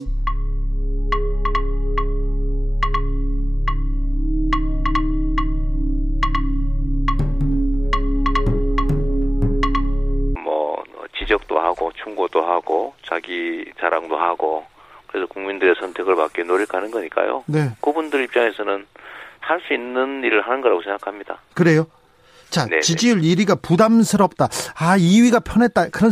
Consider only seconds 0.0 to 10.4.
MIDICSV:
0, 0, Header, 1, 4, 480
1, 0, Start_track
1, 0, Tempo, 425532
1, 65, Time_signature, 4, 2, 24, 8
1, 11680, End_track
2, 0, Start_track
2, 0, Title_t, "Analog synth pad"
2, 0, Program_c, 0, 89
2, 65, Note_on_c, 0, 61, 77
2, 67, Note_on_c, 0, 68, 72
2, 3905, Note_on_c, 0, 63, 77
2, 3932, Note_off_c, 0, 68, 0
2, 7742, Note_on_c, 0, 68, 75
2, 7771, Note_off_c, 0, 63, 0
2, 11610, Note_off_c, 0, 68, 0
2, 11680, Note_off_c, 0, 61, 0
2, 11680, End_track
3, 0, Start_track
3, 0, Title_t, "Sub bass"
3, 0, Program_c, 1, 38
3, 64, Note_on_c, 1, 25, 83
3, 7723, Note_off_c, 1, 25, 0
3, 7746, Note_on_c, 1, 25, 85
3, 11680, Note_off_c, 1, 25, 0
3, 11680, End_track
4, 0, Start_track
4, 0, Title_t, "Drums"
4, 305, Note_on_c, 9, 77, 45
4, 418, Note_off_c, 9, 77, 0
4, 1266, Note_on_c, 9, 77, 69
4, 1379, Note_off_c, 9, 77, 0
4, 1638, Note_on_c, 9, 77, 42
4, 1747, Note_off_c, 9, 77, 0
4, 1747, Note_on_c, 9, 77, 66
4, 1860, Note_off_c, 9, 77, 0
4, 2229, Note_on_c, 9, 77, 44
4, 2342, Note_off_c, 9, 77, 0
4, 3188, Note_on_c, 9, 77, 69
4, 3301, Note_off_c, 9, 77, 0
4, 3319, Note_on_c, 9, 77, 53
4, 3432, Note_off_c, 9, 77, 0
4, 4147, Note_on_c, 9, 77, 44
4, 4260, Note_off_c, 9, 77, 0
4, 5106, Note_on_c, 9, 77, 69
4, 5219, Note_off_c, 9, 77, 0
4, 5477, Note_on_c, 9, 77, 44
4, 5586, Note_off_c, 9, 77, 0
4, 5586, Note_on_c, 9, 77, 72
4, 5698, Note_off_c, 9, 77, 0
4, 6066, Note_on_c, 9, 77, 46
4, 6179, Note_off_c, 9, 77, 0
4, 7025, Note_on_c, 9, 77, 73
4, 7138, Note_off_c, 9, 77, 0
4, 7159, Note_on_c, 9, 77, 53
4, 7271, Note_off_c, 9, 77, 0
4, 7987, Note_on_c, 9, 77, 51
4, 8100, Note_off_c, 9, 77, 0
4, 8114, Note_on_c, 9, 63, 83
4, 8227, Note_off_c, 9, 63, 0
4, 8356, Note_on_c, 9, 63, 57
4, 8469, Note_off_c, 9, 63, 0
4, 8945, Note_on_c, 9, 77, 75
4, 9057, Note_off_c, 9, 77, 0
4, 9316, Note_on_c, 9, 77, 50
4, 9423, Note_off_c, 9, 77, 0
4, 9423, Note_on_c, 9, 77, 76
4, 9536, Note_off_c, 9, 77, 0
4, 9548, Note_on_c, 9, 64, 85
4, 9661, Note_off_c, 9, 64, 0
4, 9904, Note_on_c, 9, 77, 49
4, 10017, Note_off_c, 9, 77, 0
4, 10032, Note_on_c, 9, 63, 91
4, 10145, Note_off_c, 9, 63, 0
4, 10628, Note_on_c, 9, 64, 74
4, 10741, Note_off_c, 9, 64, 0
4, 10863, Note_on_c, 9, 77, 77
4, 10976, Note_off_c, 9, 77, 0
4, 10995, Note_on_c, 9, 77, 55
4, 11108, Note_off_c, 9, 77, 0
4, 11680, End_track
0, 0, End_of_file